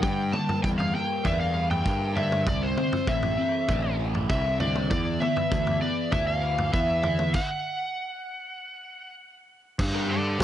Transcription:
0.02 picked electric bass G2, overdriven electric guitar G3, electric slide guitar G5, kick, floor tom
0.32 overdriven electric guitar A#3, electric slide guitar A5, mid tom
0.49 floor tom
0.62 picked electric bass E2, overdriven electric guitar G3, electric slide guitar G5, kick
0.79 electric slide guitar F5, floor tom
0.94 overdriven electric guitar A#3, electric slide guitar G5
1.24 picked electric bass E2, overdriven electric guitar D4, electric slide guitar E5, kick, floor tom
1.40 electric slide guitar F5
1.55 overdriven electric guitar G3
1.71 electric slide guitar G5, floor tom
1.84 picked electric bass G2, overdriven electric guitar A#3, kick
2.15 overdriven electric guitar D4, electric slide guitar E5, floor tom, mid tom
2.32 mid tom
2.46 picked electric bass C2, overdriven electric guitar C3, electric slide guitar D5, kick, floor tom
2.63 electric slide guitar C5
2.77 overdriven electric guitar C4, electric slide guitar C5, mid tom
2.93 floor tom
3.07 picked electric bass A1, overdriven electric guitar E3, electric slide guitar E5, kick
3.23 floor tom
3.38 overdriven electric guitar C4
3.68 picked electric bass A1, overdriven electric guitar D4, kick, floor tom
3.99 overdriven electric guitar E3
4.15 floor tom
4.30 picked electric bass C2, overdriven electric guitar C4, electric slide guitar E5, kick
4.60 overdriven electric guitar D4, electric slide guitar D5, floor tom, mid tom
4.75 mid tom
4.90 picked electric bass E2, overdriven electric guitar E3, electric slide guitar D5, kick, floor tom
5.20 overdriven electric guitar B3, electric slide guitar E5, mid tom
5.37 floor tom
5.51 picked electric bass D2, overdriven electric guitar E3, kick
5.67 floor tom
5.81 overdriven electric guitar B3, electric slide guitar D5
6.11 picked electric bass D2, overdriven electric guitar E4, electric slide guitar E5, kick, floor tom
6.27 electric slide guitar F5
6.42 overdriven electric guitar E3
6.58 floor tom
6.72 picked electric bass E2, overdriven electric guitar B3, electric slide guitar E5, kick
7.03 overdriven electric guitar E4, floor tom, mid tom
7.19 mid tom
7.34 electric slide guitar F#5, kick, crash
9.79 picked electric bass G2, kick, floor tom, crash
9.94 overdriven electric guitar G3 D4 G4 A#4
10.10 electric slide guitar A4 D5
10.40 picked electric bass G3, kick, floor tom

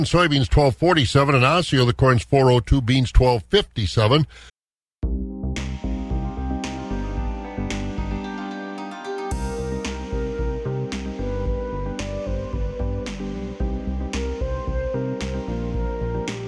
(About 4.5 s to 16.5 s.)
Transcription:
5.03 analog synth bass C2, synth keys G3 C4 D#4 G4, guzheng D#4, kick
5.30 guzheng C4
5.43 analog synth bass C2
5.56 analog synth bass C2, guzheng D#4, snare
5.83 analog synth bass C2, synth keys G3 C4 D#4 G4, guzheng F4, kick
5.96 guzheng D#4
6.10 analog synth bass C2, guzheng G4, kick
6.23 guzheng F4
6.37 analog synth bass C2, guzheng G4
6.50 synth keys G3 C4 D#4 G4
6.63 analog synth bass C2, guzheng D#4, snare
6.77 guzheng F4
6.90 analog synth bass G1, synth keys G3 B3 D4 G4, guzheng G4
7.04 guzheng D#4
7.17 guzheng D4, kick
7.44 guzheng B3
7.57 analog synth bass G1, synth keys G3 B3 D4 G4
7.70 analog synth bass G1, guzheng D4, snare
7.98 analog synth bass G1, guzheng D#4, kick
8.11 synth keys G3 B3 D4 G4, guzheng D4
8.24 guzheng G4
8.37 guzheng F4
8.51 guzheng G4
8.78 guzheng D#4
8.91 guzheng F4
9.04 guzheng G4, soft synth lead G4
9.18 guzheng D#4
9.31 analog synth bass C2, synth keys G3 C4 D#4 G4, soft synth lead A#4, kick, crash
9.58 analog synth bass C2
9.71 synth keys G3 C4 D#4 A#4
9.85 analog synth bass C2, snare
10.12 analog synth bass C2, soft synth lead A#4, kick
10.39 analog synth bass C2, kick
10.65 analog synth bass C3, synth keys G3 C4 D#4 G4
10.92 analog synth bass C2, snare
11.05 synth keys G3 C4 D#4 G4
11.19 analog synth bass G1, synth keys G3 B3 D4 G4, soft synth lead B4
11.45 soft synth lead B4, kick
11.72 analog synth bass G1
11.86 synth keys G3 B3 D4 G4
11.99 analog synth bass G1, soft synth lead D5, snare
12.26 analog synth bass G1, soft synth lead C5, kick
12.53 analog synth bass G1, soft synth lead B4, kick
12.79 analog synth bass G2, synth keys G3 B3 D4 G4, kick
13.06 analog synth bass G1, snare
13.20 synth keys G3 B3 D4 G4
13.33 analog synth bass B1
13.60 analog synth bass C2, synth keys G3 C4 D#4 G4, kick
13.87 analog synth bass C2
14.00 synth keys G3 C4 D#4 G4
14.13 analog synth bass C2, soft synth lead A#4, snare
14.40 analog synth bass C2, soft synth lead C5, kick
14.67 analog synth bass C2, soft synth lead C5, kick
14.94 analog synth bass C3, synth keys G3 C4 D#4 G4, soft synth lead A#4
15.21 analog synth bass C2, snare
15.34 synth keys G3 C4 D#4 G4
15.47 analog synth bass A#1, synth keys F3 A#3 D4 F4
15.74 soft synth lead A#4, kick
16.01 analog synth bass A#1
16.14 synth keys F3 A#3 D4 G4
16.28 analog synth bass A#1, soft synth lead G4, snare

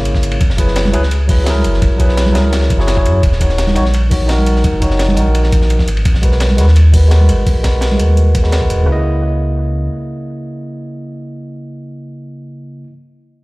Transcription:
Already playing: analog synth bass G#1, tine electric piano C#3 A#3 E4 C#5
0.05 closed hi-hat, ride
0.14 kick, snare
0.23 closed hi-hat, ride
0.32 ride
0.41 kick, closed hi-hat, ride
0.50 analog synth bass F#1, snare
0.57 tine electric piano F#3 E4 G#4 B4, kick, closed hi-hat, ride
0.68 snare
0.76 snare, closed hi-hat, ride
0.85 snare, high conga
0.92 analog synth bass C#2, tine electric piano F#3 E4 G#4 B4, closed hi-hat, ride
1.03 snare
1.11 closed hi-hat, ride
1.28 tine electric piano F#3 E4 G#4 B4, kick, closed hi-hat, open hi-hat
1.44 tine electric piano F#3 E4 G#4, snare, closed hi-hat, ride
1.50 tine electric piano A#4
1.55 high conga
1.64 analog synth bass F#1, closed hi-hat, ride
1.74 snare
1.82 kick, closed hi-hat, ride
1.91 analog synth bass B1
1.98 tine electric piano F#3 E4 G#4 B4, kick, closed hi-hat, ride
2.09 snare
2.17 snare, closed hi-hat, ride
2.26 snare, high conga
2.32 analog synth bass C#2, tine electric piano F#3 E4 G#4, snare, closed hi-hat, ride
2.38 tine electric piano A#4
2.44 high conga
2.53 snare, closed hi-hat, ride
2.63 snare
2.70 analog synth bass F#1, kick, closed hi-hat, ride
2.78 tine electric piano F#3 E4 G#4 C#5, snare
2.88 snare, closed hi-hat, ride
2.95 tine electric piano F#3 E4 G#4 C#5, kick
3.06 analog synth bass F#2, closed hi-hat, ride
3.23 analog synth bass D#1, kick, closed hi-hat, ride
3.32 snare
3.39 tine electric piano D#3 D#4 F#4 C#5, kick, closed hi-hat, ride
3.49 snare
3.58 snare, closed hi-hat, ride
3.67 snare, high conga
3.75 analog synth bass A#1, tine electric piano D#3 D#4 F#4 C#5, snare, closed hi-hat, ride
3.85 snare
3.94 closed hi-hat, ride
4.10 tine electric piano D#3 D#4 F#4 C#5, kick, closed hi-hat, open hi-hat
4.26 tine electric piano D#3 D#4, snare, closed hi-hat, ride
4.30 tine electric piano F#4 A#4
4.39 high conga
4.46 closed hi-hat, ride
4.56 snare
4.64 kick, closed hi-hat, ride
4.73 analog synth bass F#1
4.80 tine electric piano D#3 D#4 F#4 C#5, kick, closed hi-hat, ride
4.91 snare
4.99 snare, closed hi-hat, ride
5.08 snare, high conga
5.14 analog synth bass A#1, tine electric piano D#3 D#4, closed hi-hat, ride
5.18 tine electric piano F#4 A#4
5.26 high conga
5.35 closed hi-hat, ride
5.43 snare
5.52 kick, closed hi-hat, ride
5.62 snare
5.70 closed hi-hat, ride
5.79 kick, snare
5.88 analog synth bass G#1, closed hi-hat, ride
5.97 ride
6.05 kick, closed hi-hat, ride
6.14 analog synth bass B1, snare
6.22 tine electric piano G#3 F#4 A#4 B4, kick, closed hi-hat, ride
6.32 snare
6.40 snare, closed hi-hat, ride
6.49 snare, high conga
6.57 analog synth bass D#2, tine electric piano G#3 F#4 A#4 B4, snare, closed hi-hat, ride
6.68 snare
6.76 closed hi-hat, ride
6.92 tine electric piano G#3 F#4 A#4 B4, kick, closed hi-hat, open hi-hat
7.08 tine electric piano G#3 F#4, snare, closed hi-hat, ride
7.12 tine electric piano A#4 B4
7.21 high conga
7.29 analog synth bass G#1, closed hi-hat, ride
7.47 kick, closed hi-hat, open hi-hat
7.56 analog synth bass B1
7.63 tine electric piano G#3 F#4 A#4 B4, kick, snare, closed hi-hat, ride
7.81 snare, closed hi-hat, ride
7.90 snare, high conga
7.97 analog synth bass D#2, tine electric piano G#3 F#4 A#4, closed hi-hat, ride
8.03 tine electric piano B4
8.08 high conga
8.17 closed hi-hat
8.35 kick, closed hi-hat, ride
8.43 tine electric piano G#3 F#4 A#4 B4, snare
8.52 snare, closed hi-hat, ride
8.60 tine electric piano G#3 F#4 A#4 B4, kick
8.70 analog synth bass D#1, closed hi-hat, ride
8.83 tine electric piano C#3 A#3
8.88 analog synth bass C#2, tine electric piano E4
8.92 tine electric piano D#5

